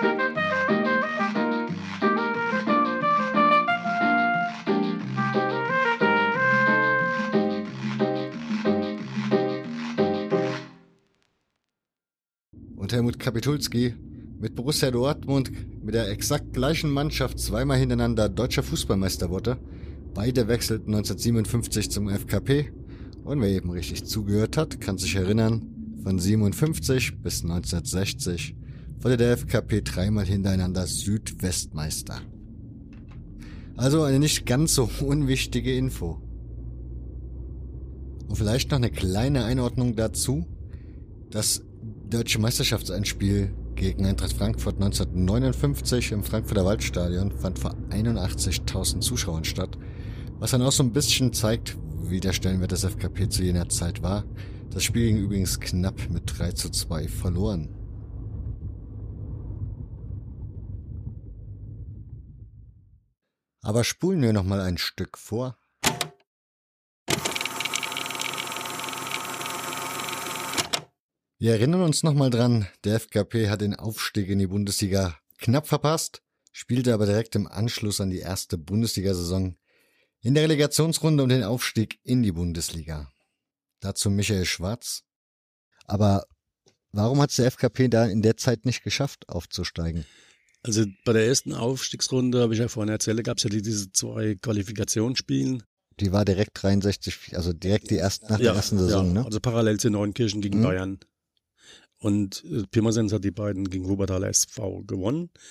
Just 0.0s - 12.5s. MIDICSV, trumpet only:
0, 0, Header, 1, 2, 480
1, 0, Start_track
1, 0, Key_signature, -3, "minor"
1, 0, Tempo, 331492
1, 1481, Time_signature, 4, 2, 24, 8
1, 18145, End_track
2, 0, Start_track
2, 0, Title_t, "Trumpet"
2, 0, Program_c, 0, 56
2, 47, Note_on_c, 0, 70, 88
2, 154, Note_off_c, 0, 70, 0
2, 265, Note_on_c, 0, 72, 89
2, 376, Note_off_c, 0, 72, 0
2, 521, Note_on_c, 0, 75, 107
2, 738, Note_off_c, 0, 75, 0
2, 746, Note_on_c, 0, 72, 91
2, 992, Note_on_c, 0, 75, 101
2, 1014, Note_off_c, 0, 72, 0
2, 1229, Note_off_c, 0, 75, 0
2, 1238, Note_on_c, 0, 72, 95
2, 1486, Note_on_c, 0, 75, 92
2, 1507, Note_off_c, 0, 72, 0
2, 1713, Note_off_c, 0, 75, 0
2, 1721, Note_on_c, 0, 67, 70
2, 1830, Note_off_c, 0, 67, 0
2, 1949, Note_on_c, 0, 70, 76
2, 2402, Note_off_c, 0, 70, 0
2, 2934, Note_on_c, 0, 67, 86
2, 3148, Note_on_c, 0, 70, 81
2, 3169, Note_off_c, 0, 67, 0
2, 3396, Note_off_c, 0, 70, 0
2, 3406, Note_on_c, 0, 70, 81
2, 3629, Note_off_c, 0, 70, 0
2, 3648, Note_on_c, 0, 72, 77
2, 3755, Note_off_c, 0, 72, 0
2, 3887, Note_on_c, 0, 74, 83
2, 4126, Note_on_c, 0, 72, 76
2, 4148, Note_off_c, 0, 74, 0
2, 4366, Note_off_c, 0, 72, 0
2, 4375, Note_on_c, 0, 74, 93
2, 4594, Note_off_c, 0, 74, 0
2, 4616, Note_on_c, 0, 72, 81
2, 4835, Note_off_c, 0, 72, 0
2, 4861, Note_on_c, 0, 74, 101
2, 5071, Note_off_c, 0, 74, 0
2, 5080, Note_on_c, 0, 74, 99
2, 5189, Note_off_c, 0, 74, 0
2, 5318, Note_on_c, 0, 77, 92
2, 5428, Note_off_c, 0, 77, 0
2, 5577, Note_on_c, 0, 77, 94
2, 6475, Note_off_c, 0, 77, 0
2, 7481, Note_on_c, 0, 67, 80
2, 7708, Note_off_c, 0, 67, 0
2, 7743, Note_on_c, 0, 67, 79
2, 7981, Note_on_c, 0, 70, 91
2, 8003, Note_off_c, 0, 67, 0
2, 8240, Note_on_c, 0, 72, 102
2, 8262, Note_off_c, 0, 70, 0
2, 8460, Note_off_c, 0, 72, 0
2, 8469, Note_on_c, 0, 70, 97
2, 8573, Note_off_c, 0, 70, 0
2, 8709, Note_on_c, 0, 70, 113
2, 9198, Note_on_c, 0, 72, 94
2, 9220, Note_off_c, 0, 70, 0
2, 10626, Note_off_c, 0, 72, 0
2, 18145, End_track
0, 0, End_of_file